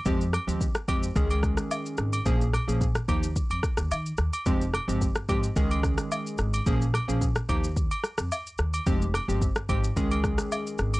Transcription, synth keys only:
X:1
M:4/4
L:1/16
Q:1/4=109
K:Fm
V:1 name="Synth keys"
[F,A,CG] z2 [F,A,CG] z2 [F,A,CG] z [E,A,DA]6- [E,A,DA] z | [F,B,DA] z2 [F,B,DA] z2 [F,B,EG] z8 z | [F,A,CG] z2 [F,A,CG] z2 [F,A,CG] z [E,A,DA]6- [E,A,DA] z | [F,B,DA] z2 [F,B,DA] z2 [F,B,EG] z8 z |
[F,A,CG] z2 [F,A,CG] z2 [F,A,CG] z [E,A,DA]6- [E,A,DA] z |]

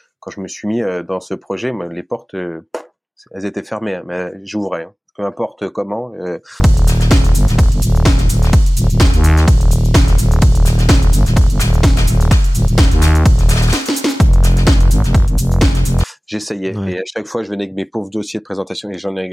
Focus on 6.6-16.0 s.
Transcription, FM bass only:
X:1
M:4/4
L:1/16
Q:"Swing 16ths" 1/4=127
K:Ebmix
V:1 name="FM bass" clef=bass
E,,,4 E,,,2 G,,, E,,,2 G,,, E,,,4 E,,,2 | z2 E,,, E,,,2 E,,3 E,,,4 E,,,2 E,,,2 | E,,,4 E,,,2 G,,, E,,,2 G,,, E,,,4 E,,,2 | z2 E,,, E,,,2 E,,3 E,,,4 z4 |
F,,,4 F,,,2 A,,, F,,,2 A,,, F,,,4 F,,,2 |]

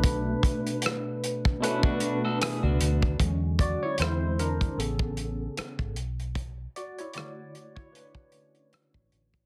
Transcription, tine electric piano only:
X:1
M:4/4
L:1/16
Q:"Swing 16ths" 1/4=76
K:Bdor
V:1 name="Tine electric piano"
[B,,A,DB]4- [B,,A,DB] z3 [B,,A,DB]6- [B,,A,DB] z | z2 [Fd] [Ec] [E^B]2 [D^A]2 [C=A]6 z2 | z2 [Fd] [Ec] [Fd]3 [Ec] [DB]6 z2 |]
V:2 name="Tine electric piano" clef=bass
z16 | [D,F,G,C]4 [D,G,^B,]4 [C,=B,G]6 z2 | z4 [D,A,c]6 [D,A,C]2 z4 |]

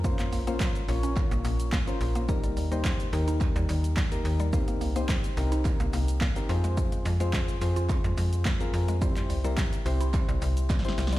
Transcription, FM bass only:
X:1
M:4/4
L:1/16
Q:1/4=107
K:Fm
V:1 name="FM bass" clef=bass
F,,2 B,,,4 B,,,3 B,,, B,,,4 B,,,2- | B,,,2 E,,4 E,,3 E,, E,,4 E,,2- | E,,2 C,,4 C,,3 C,, C,,4 F,,2- | F,,2 F,,4 F,,3 F,, F,,4 F,,2- |
F,,2 C,,4 C,,3 C,, C,,4 C,,2 |]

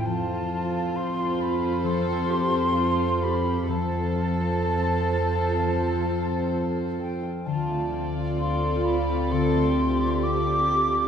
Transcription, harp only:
X:1
M:4/4
L:1/16
Q:1/4=65
K:Flyd
V:1 name="Harp"
[F,CAc] C F A c a A F F, C F A c2 A F | F, C F A c2 A F F, C F A c2 A F | D, A, C2 A c2 C D, A, C2 A c2 C |]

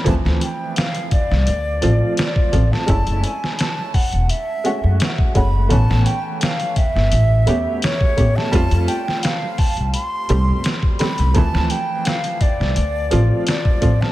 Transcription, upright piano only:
X:1
M:4/4
L:1/8
Q:1/4=85
K:Ddor
V:1 name="Upright piano"
[E,F,A,C]4- [E,F,A,C] [F,A,CF]2 [F,A,CF] | [^G,A,^CE]4- [G,A,CE] [G,A,C^F]2 [G,A,CF] | [E,A,B,^C]4- [E,A,B,C] [A,B,CG]2 [A,B,CG] | [G,A,CF]4- [G,A,CF] [G,A,CG]2 [G,A,CG] |
[E,F,A,C]4- [E,F,A,C] [F,A,CF]2 [F,A,CF] |]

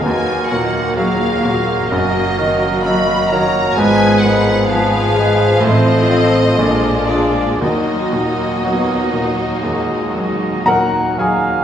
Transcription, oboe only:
X:1
M:4/4
L:1/8
Q:1/4=63
K:Ebm
V:1 name="Oboe"
B B B B B B B B | c c c c =c c =d d | e e e e e e g f |]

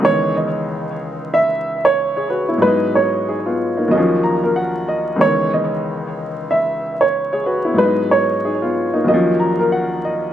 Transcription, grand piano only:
X:1
M:4/4
L:1/16
Q:"Swing 16ths" 1/4=93
K:C#dor
V:1 name="Grand piano"
z12 z [Gc] [FB] [B,E]- | [B,E] z3 [DG] [B,^E]2 [A,D]2 z a2 f2 d2 | z12 z [Gc] [FB] [B,E]- | [B,E] z3 [DG] [B,^E]2 [A,D]2 z a2 f2 d2 |]
V:2 name="Grand piano" clef=bass
[C,,D,E,G,B,]16 | [G,,F,G,B,D]8 [D,,^E,F,A,C]8 | [C,,D,E,G,B,]16 | [G,,F,G,B,D]8 [D,,^E,F,A,C]8 |]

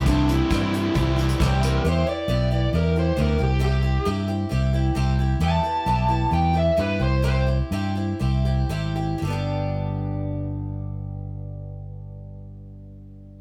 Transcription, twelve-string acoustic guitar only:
X:1
M:4/4
L:1/8
Q:1/4=132
K:G
V:1 name="Twelve-string acoustic guitar"
[C,G,CEG] [CEG] [C,G,CEG] [CEG] [G,CEG] [CEG] [C,G,CEG] [CEG] | [E,G,B,EG] [B,EG] [E,G,B,EG] [B,EG] [G,B,EG] [B,EG] [E,G,B,EG] [CEG] | [C,G,CEG] [CEG] [C,G,CEG] [CEG] [G,CEG] [CEG] [C,G,CEG] [CEG] | [E,G,B,EG] [B,EG] [E,G,B,EG] [B,EG] [G,B,EG] [B,EG] [E,G,B,EG] [CEG] |
[C,G,CEG] [CEG] [C,G,CEG] [CEG] [G,CEG] [CEG] [C,G,CEG] [CEG] | [G,,D,G,B,DG]8- | [G,,D,G,B,DG]8 |]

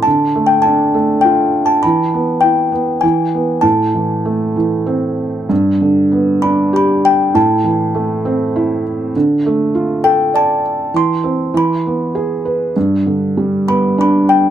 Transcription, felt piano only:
X:1
M:3/4
L:1/8
Q:1/4=100
K:Am
V:1 name="Felt piano"
D, A, D A, F2 | E, B, E B, E, B, | A,, E, A, E, C2 | G,, D, B, D G2 |
A,, E, A, C E2 | D, A, F A d2 | E, C E, B, ^G B | G,, D, G, B, D2 |]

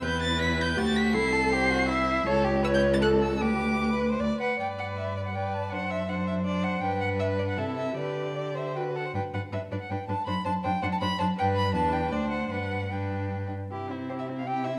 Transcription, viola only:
X:1
M:3/4
L:1/8
Q:1/4=160
K:G
V:1 name="Viola"
B4 G2 | A2 c2 e2 | ^c2 c2 A2 | B4- B z |
B4 B2 | D2 D2 D2 | D4 E2 | G4 F z |
D D D D D D | D D D D D D | D2 D2 D2 | D2 D3 z |
[K:C] E C E C E C |]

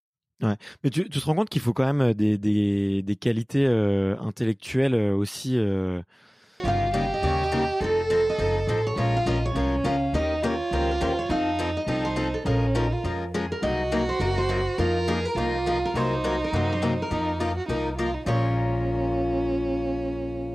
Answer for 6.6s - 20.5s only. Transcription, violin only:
X:1
M:4/4
L:1/8
Q:"Swing" 1/4=206
K:Bbm
V:1 name="Violin"
F2 =G6 | =A6- A z | F4 D4 | E2 F6 |
E4 E4 | D2 E F z4 | G8 | B4 F4 |
E8 | E2 F G E2 F E | D8- | D8 |]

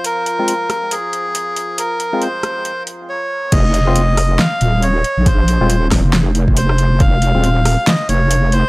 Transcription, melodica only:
X:1
M:4/4
L:1/8
Q:"Swing 16ths" 1/4=138
K:Fm
V:1 name="Melodica"
B4 A4 | B2 c3 z d2 | e4 f2 d2 | c3 z3 c2 |
f4 e d2 c |]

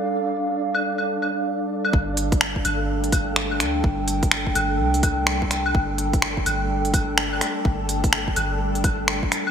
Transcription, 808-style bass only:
X:1
M:4/4
L:1/8
Q:"Swing 16ths" 1/4=126
K:Cdor
V:1 name="808-style bass" clef=bass
z8 | G,,,3 G,,,4 D,, | G,,,3 G,,, C,,4 | G,,,3 G,,,4 z |
G,,,3 G,,,4 z |]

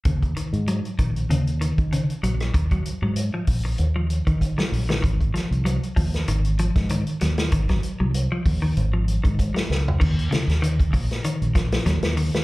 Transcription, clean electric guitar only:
X:1
M:4/4
L:1/16
Q:"Swing 16ths" 1/4=97
K:Ebdor
V:1 name="Clean electric guitar" clef=bass
D,2 E,2 G,2 E,2 D,2 E,2 D,2 G,2 | z G,2 G,2 F,2 z2 F,2 E,2 G,2 E, | E,2 F,2 G,2 F,2 E,2 F,2 E,2 G,2 | E, G,2 G,2 F,2 E,2 F,2 E,2 G,2 z |
E,2 D,2 E,2 z2 E,2 F,2 G,2 E,2 |]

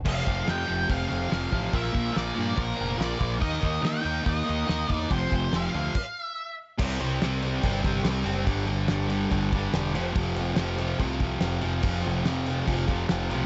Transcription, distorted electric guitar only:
X:1
M:4/4
L:1/8
Q:1/4=142
K:Flyd
V:1 name="Distorted electric guitar" clef=bass
[F,,C,F,] [F,,C,F,] [F,,C,F,] [F,,C,F,] [F,,C,F,] [F,,C,F,] [F,,C,F,] [F,,C,F,] | [_B,,F,_B,] [B,,F,B,] [B,,F,B,] [B,,F,B,] [B,,F,B,] [B,,F,B,] [B,,F,B,] [B,,F,B,] | [_E,_B,_E] [E,B,E] [E,B,E] [E,B,E] [E,B,E] [E,B,E] [E,B,E] [E,B,E] | [F,,C,F,] [F,,C,F,] [F,,C,F,] [F,,C,F,] z4 |
[C,G,C] [G,C] [C,G,C] [G,C] [C,G,C] [G,C]2 [G,C] | [G,,D,G,] [D,G,] [G,,D,G,] [D,G,] [G,,D,G,] [D,G,]2 [F,,C,F,] | [F,,C,F,] [C,F,] [F,,C,F,] [C,F,] [F,,C,F,] [C,F,]2 [C,F,] | [F,,C,F,] [C,F,] [F,,C,F,] [C,F,] [F,,C,F,] [C,F,]2 [C,F,] |]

